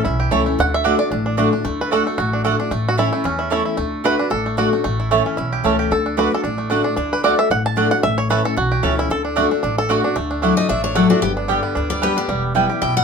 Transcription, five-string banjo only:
Already playing: C#4
0.05 E4
0.20 G4
0.31 E4
0.46 A3
0.60 F#5
0.74 E5
0.85 D4
0.99 D5
1.12 D4
1.26 D4
1.38 D4
1.53 D4
1.65 A3
1.81 B4
1.93 A4
2.07 A3
2.18 F#4
2.33 D4
2.45 A4
2.60 D4
2.71 A3
2.89 F#4
2.99 E4
3.13 A3
3.25 C#4
3.39 E4
3.52 E4
3.65 E4
3.77 A3
4.06 B4
4.19 D4
4.31 A4
4.46 A3
4.58 F#4
4.73 A3
4.84 A3
5.00 E4
5.11 A3
5.26 C#4
5.37 E4
5.53 G4
5.64 C#4
5.79 G4
5.92 A4
6.06 D4
6.19 B4
6.34 A4
6.44 D4
6.58 A3
6.70 D4
6.84 D4
6.96 D4
7.13 B4
7.24 D5
7.39 E5
7.51 F#5
7.66 A5
7.77 D4
7.91 F#5
8.03 E5
8.18 C#5
8.30 B4
8.45 A4
8.57 F#4
8.72 G4
8.83 C#4
8.99 E4
9.11 A4
9.25 D4
9.36 A3
9.51 D4
9.63 D4
9.78 A4
9.91 F#4
10.04 D4
10.16 A3
10.31 D4
10.42 D4
10.57 A3
10.69 D4
10.84 D4
10.95 A3
11.11 D4
11.22 B3
11.37 D4
11.48 G3
11.63 B3
11.75 D4
11.90 G3
12.02 B3
12.17 D4
12.29 G3
12.55 G3
12.70 G4
12.82 E4
12.97 G3

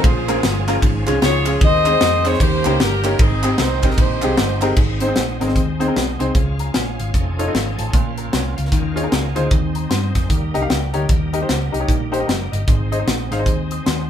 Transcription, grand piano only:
0.04 A#2
0.28 A#3 C#4 F4 G#4 A#4
0.68 A#3 C#4 F4 G#4 A#4
0.82 G#2
1.07 G#3 C#4 F4 G#4 C#5
1.47 G#3 C#4 F4 G#4 C#5
1.62 D#3
1.86 G#3 C4 D#4 G#4 C5
2.26 G#3 C4 D#4 G#4 C5
2.65 A#3 C#4 D#4 G4 A#4
3.04 A#3 C#4 D#4 G4 C#5
3.20 G#2
3.43 G#3 C4 D#4 G4 G#4
3.84 G#3 C4 D#4 G4 G#4
4.23 G#3 C4 D#4 G4 G#4
4.62 G#3 C4 D#4 G4 A#4
4.77 G#2
5.01 C4 D#4 G#4 C5
5.07 C4 D#4 G#4 C5
5.40 C4 D#4 G#4 A#4
5.47 C4 D#4 G#4 C5
5.80 C4 D#4 G#4 C5
5.87 C4 D#4 G#4 A#4
6.19 C4 D#4 G#4 C5
6.35 C#3
6.60 A#5
6.75 G#5
7.00 F5
7.39 D#4 F4 A4 C#5
7.47 D#4 F4 A4 D#5
7.79 A5
7.94 A#2
8.18 A#4
8.32 C#5
8.57 F5
8.72 D#3
8.96 D#4 F4 G#4 C#5
9.03 D#4 F4 G#4 A#4
9.35 D#4 F4 G#4 C5
9.51 D#3
9.76 A#5
9.89 C6
10.15 D#6
10.29 D#3
10.54 D#4 G4 A#4 D#5
10.61 D#4 G4 A#4 F5
10.69 G5
10.93 D#4 G4 A#4 C#5 A#5
11.33 D#4 G4 A#4 D#5
11.41 D#4 G4 A#4 C5
11.72 D#4 G4 A#4 D#5
11.80 D#4 G4 A#4 C#5
11.87 D#3
12.12 D#4 G4 A#4 C5
12.19 D#4 G4 A#4 D#5
12.27 A#5
12.52 D#5
12.67 G#2
12.92 D#4 G#4 C5 D#5
12.99 D#4 G#4 C5 D#5
13.31 D#4 G#4 C5 F5
13.39 D#4 G#4 C5 D#5
13.72 D#6
13.86 C6

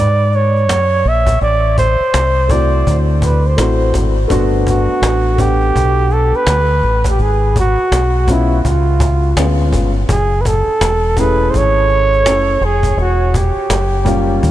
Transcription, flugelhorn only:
Already playing: D5
0.35 C#5
1.08 E5
1.42 D5
1.78 C5
2.51 D5
3.24 B4
3.47 C5
4.68 F#4
5.41 G4
6.13 A4
6.36 B4
7.09 G4
7.22 G#4
7.59 F#4
8.32 E4
8.61 E4
8.67 F4
10.11 G#4
10.41 B4
10.47 A4
11.19 B4
11.51 C5
11.57 C#5
12.65 G#4
13.01 F#4
13.37 G4

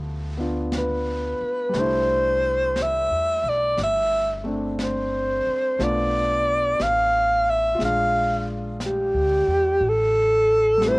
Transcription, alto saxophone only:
0.78 B4
1.79 C5
2.82 E5
3.49 D5
3.83 E5
4.84 C5
5.83 D5
6.82 F5
7.50 E5
7.85 F5
8.86 G4
9.89 A4
10.88 C5

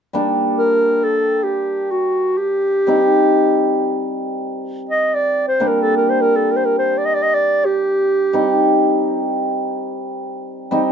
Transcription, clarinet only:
0.58 A#4
1.04 A4
1.43 G4
1.91 F#4
2.37 G4
4.89 D#5
5.15 D5
5.48 C5
5.68 A#4
5.83 A4
5.97 A#4
6.09 C5
6.21 A#4
6.36 A4
6.52 A#4
6.56 C5
6.65 A#4
6.79 C5
6.98 D5
7.05 D#5
7.14 D5
7.23 D#5
7.34 D5
7.65 G4

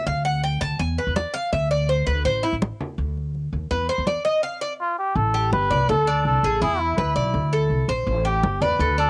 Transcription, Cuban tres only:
0.07 F5
0.25 F#5
0.43 G5
0.61 A5
0.80 G#5
0.98 B4
1.16 D5
1.34 F5
1.53 E5
1.71 D5
1.89 C5
2.07 B4
2.25 C5
2.43 E4
3.71 B4
3.89 C5
4.07 D5
4.25 D#5
4.43 F5
4.61 D5
5.34 G4
5.71 D5
5.89 A4
6.07 D4
6.44 G#4
6.62 E4
6.98 B4
7.16 D5
7.53 A4
7.89 C5
8.25 G4
8.62 D5
8.80 A4
8.98 D4

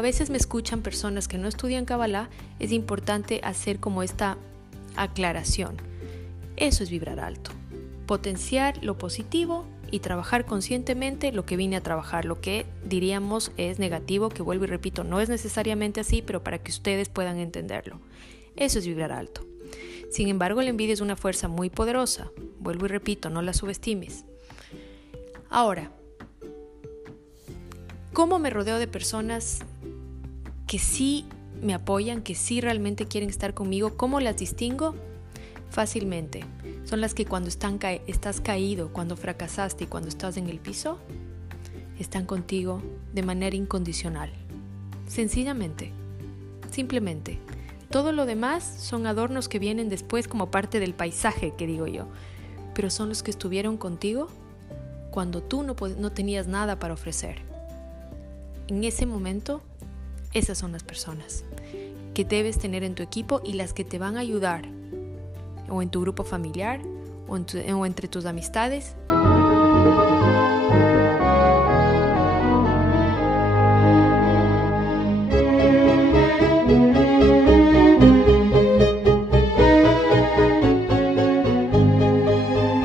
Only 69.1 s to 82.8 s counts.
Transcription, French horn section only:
Already playing: E4
69.24 D#4
69.98 D#4
70.22 C4
70.72 D#3
71.18 F#3
71.65 G#3
72.14 F#3
72.39 B3
72.63 A3
73.15 G#3

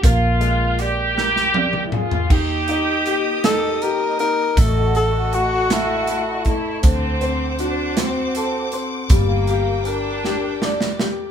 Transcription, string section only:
2.30 A#3 D#5 D#6
4.58 A4 C#6
6.84 C5 F#5 D6
9.10 A#4 G5

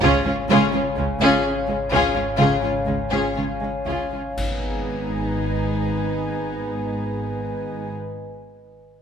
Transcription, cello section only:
0.01 C#2
0.25 C#2
0.49 C#2
0.73 C#2
0.97 C#2
1.20 C#2
1.68 C#2
1.91 C#2
2.15 C#2
2.38 C#2
2.63 C#2
2.86 C#2
3.11 C#2
3.35 C#2
3.61 C#2
3.86 C#2
4.12 C#2
4.36 G#2

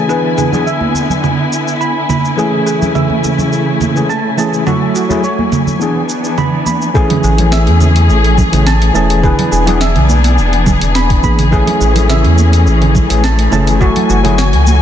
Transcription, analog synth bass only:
7.24 A1
7.67 E2
8.09 A1
8.53 A1
8.95 E1
9.52 E1
9.96 B1
10.38 E1
10.82 E1
11.24 A1
11.81 A1
12.25 E2
12.67 A1
13.11 A1
13.52 F#1
14.10 F#1
14.53 C#2

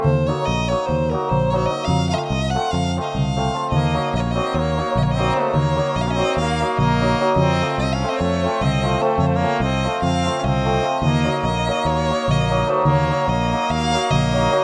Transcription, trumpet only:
3.75 A#3
4.16 A#3
4.24 A#3
4.33 C4
4.59 A#3
5.00 A#3
5.06 A#3
5.15 C4
5.40 A3
5.58 A#3
6.00 A#3
6.08 C#4
6.17 C4
6.41 A#3
6.81 A#3
7.39 C4
7.81 C4
7.95 C#4
8.10 C4
8.22 A3
8.64 C4
9.03 A3
9.21 A3
9.27 A3
9.36 A#3
9.64 C4
10.04 C4
10.40 C#4
10.48 C4
11.05 A#3
11.47 A#3
11.87 A#3
12.30 A#3
12.68 A3
12.86 A#3
13.29 A#3
13.72 A#3
14.12 A#3

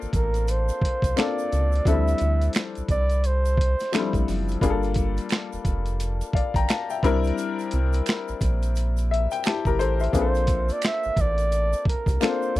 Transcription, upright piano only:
Already playing: A#3 C4 D4 F4 A4
1.16 A#3 C4 D4 F4 A4
1.86 F3 C4 D4 E4 A4
1.93 G3
3.92 F3 C4 D4 E4 A4
3.98 G3
4.61 G3 A#3 D4 F4 G#4
4.70 A4
6.35 D5 F5
6.56 G5 A#5
6.69 F5 A5
6.90 E5 G5
7.03 G3 C4 D4 E4 A#4
9.11 E5
9.32 G5
9.46 E4 G4 A5
9.67 G4 A#4 A#5
9.79 A4 C5
10.01 C5 E5
10.13 A#3 C4 D4 F4 G#4
10.21 A4
12.21 A#3 C4 D4 F4 A4

